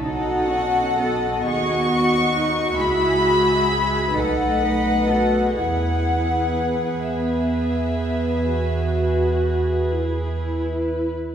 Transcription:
<<
  \new Staff \with { instrumentName = "Violin section" } { \time 12/8 \key e \major \tempo 4. = 41 fis''4. cis'''4. b''4. fis''4. | fis''4. e''2. r4. | }
  \new Staff \with { instrumentName = "Violin section" } { \time 12/8 \key e \major << { dis''2. e''4. dis''4. | b'1. | } \\ { a'4. fis'4. gis'4. b'4. | b'1. | } >> }
  \new Staff \with { instrumentName = "Cello section" } { \time 12/8 \key e \major dis'8 fis'8 a'8 gis'8 fis'8 dis'8 e'8 fis'8 gis'8 a'8 b'8 a'8 | gis'1~ gis'4~ gis'16 r8. | }
  \new Staff \with { instrumentName = "Viola section" } { \time 12/8 \key e \major << { fis'4. fis'2. dis'8 dis'8 fis'8 | e'4. b4. fis'4. e'4. | } \\ { dis'8 cis'8 b2 gis4. a4. | b4. r1 r8 | } >> }
  \new Staff \with { instrumentName = "Double bass section" } { \clef bass \time 12/8 \key e \major b,,4. dis,4. cis,4. b,,4. | e,1. | }
>>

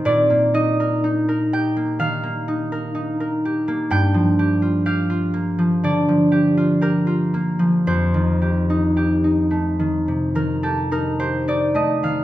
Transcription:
\new Staff \with { instrumentName = "Harp" } { \time 4/4 \key f \mixolydian \tempo 4 = 61 << { <bes' d''>8 ees''4 g''8 f''2 | g''4 f''4 d''4 bes'4 | c''2~ c''16 bes'16 a'16 bes'16 c''16 d''16 ees''16 f''16 | } \\ { <bes, ees' g'>16 bes16 ees'16 bes'16 ees'16 bes'16 g'16 bes16 ees16 bes16 ees'16 bes'16 ees'16 bes'16 g'16 bes16 | g,16 f16 g'16 f'16 g'16 f'16 bes16 f16 d16 f16 g'16 f'16 g'16 f'16 bes16 f16 | f,16 ees16 g'16 ees'16 g'16 ees'16 a16 ees16 c16 ees16 g'16 ees'16 g'16 ees'16 a16 ees16 | } >> }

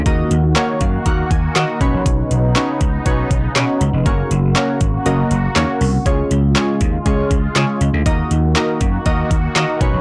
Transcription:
<<
  \new Staff \with { instrumentName = "Synth keys" } { \time 4/4 \key dis \minor \tempo 4 = 120 << { r4. eis''8 fis''8 gis''8 fis''8 b''8 | r1 | r1 | r1 |
r1 | } \\ { <ais dis' fis' ais' dis''>8 r8 <ais dis' fis' ais' cis''>8 r8 <ais dis' fis' ais' fis''>8 r8 <ais dis' fis' ais' dis''>8 <cis' dis' fis' b' cis''>8~ | <cis' dis' fis' b' cis''>8 r8 <cis' dis' fis' b' cis''>8 r8 <cis' dis' fis' b' cis''>8 r8 <cis' dis' fis' b' cis''>8 r8 | <ais cis' fis' ais' cis''>8 r8 <ais cis' fis' ais' cis''>8 r8 <ais cis' fis' ais' dis''>8 r8 <ais cis' fis' ais' cis''>8 r8 | <gis cis' eis' gis' cis''>8 r8 <gis cis' eis' gis' cis''>8 r8 <gis cis' eis' gis' cis''>8 r8 <gis cis' eis' gis' cis''>8 r8 |
<ais dis' fis' ais' dis''>8 r8 <ais dis' fis' ais' dis''>8 r8 <ais dis' fis' ais' dis''>8 r8 <ais dis' fis' ais' dis''>8 <cis' dis' fis' b' cis''>8 | } >> }
  \new Staff \with { instrumentName = "Analog synth pad" } { \time 4/4 \key dis \minor << { <ais fis'>2.~ <ais fis'>8 <b dis'>8~ | <b dis'>1 | <ais fis'>1 | <gis eis'>1 |
<ais fis'>2.~ <ais fis'>8 <b dis'>8 | } \\ { dis2.~ dis8 cis8~ | cis1~ | cis1~ | cis1 |
dis2.~ dis8 cis8 | } >> }
  \new Staff \with { instrumentName = "Slap bass" } { \clef bass \time 4/4 \key dis \minor dis,8 dis,8. r16 fis,8 dis,8 dis,8 dis16 r16 b,,16 ais,,16 | b,,8 b,,8. r16 cis,8 b,,8 b,,8 b,16 r16 cis,16 eis,,16 | fis,,8 fis,,8. r16 gis,,8 fis,,8 fis,,8 dis,16 r16 bis,,8 | cis,8 cis,8. r16 dis,8 cis,8 cis,8 cis16 r16 cis,16 d,16 |
dis,8 dis,8. r16 fis,8 dis,8 dis,8 dis16 r16 b,,16 ais,,16 | }
  \new DrumStaff \with { instrumentName = "Drums" } \drummode { \time 4/4 <hh bd>8 hh8 <hc hh sn>8 <hh bd>8 <hh bd>8 <hh bd>8 <hc hh sn>8 <hh bd>8 | <hh bd>8 hh8 <hc hh sn>8 <hh bd>8 <hh bd>8 <hh bd>8 <hc hh sn>8 hh8 | <hh bd>8 hh8 <hc hh sn>8 <hh bd>8 hh8 hh8 <hc hh sn>8 hho8 | <hh bd>8 hh8 <hc hh sn>8 <hh bd>8 <hh bd>8 <hh bd>8 <hc hh sn>8 hh8 |
<hh bd>8 hh8 <hc hh sn>8 <hh bd>8 <hh bd>8 <hh bd>8 <hc hh sn>8 <hh bd>8 | }
>>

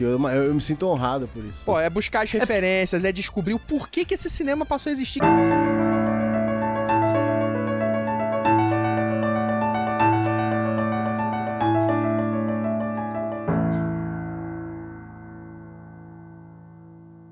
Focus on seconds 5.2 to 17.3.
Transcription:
<<
  \new Staff \with { instrumentName = "Grand piano" } { \time 6/8 \key a \major \tempo 4. = 73 << { a''8 r2 r8 | a''8 r2 r8 | a''8 r2 r8 | a''8 r2 r8 |
gis''8 r2 r8 | <a,, e, e a cis' e'>2.~ | <a,, e, e a cis' e'>2. | } \\ { r16 cis''16 a''16 cis''16 e'16 cis''16 d''16 cis''16 e''16 cis''16 a''16 cis''16 | r16 e''16 cis''16 e''16 cis''16 b'16 cis''16 e''16 cis''16 a''16 e''16 cis''16 | r16 fis''16 d''16 fis''16 d''16 cis''16 d''16 fis''16 d''16 a''16 fis''16 d''16 | r16 fis''16 d''16 fis''16 d''16 cis''16 d''16 fis''16 d''16 a''16 fis''16 d''16 |
r16 e''16 d''16 e''16 d''16 cis''16 d''16 e''16 d''16 gis''16 e''16 d''16 | r2. | r2. | } >> }
  \new Staff \with { instrumentName = "Grand piano" } { \clef bass \time 6/8 \key a \major <a,, a,>8 d'16 r2 r16 | a,8 d'16 r2 r16 | a,2. | a,2. |
a,8 d'16 r2 r16 | r2. | r2. | }
>>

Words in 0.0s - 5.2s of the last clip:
Eu, eu- eu me sinto honrado por isso. Pô, é buscar as referências, é descobrir o porquê que esse cinema passou a existir,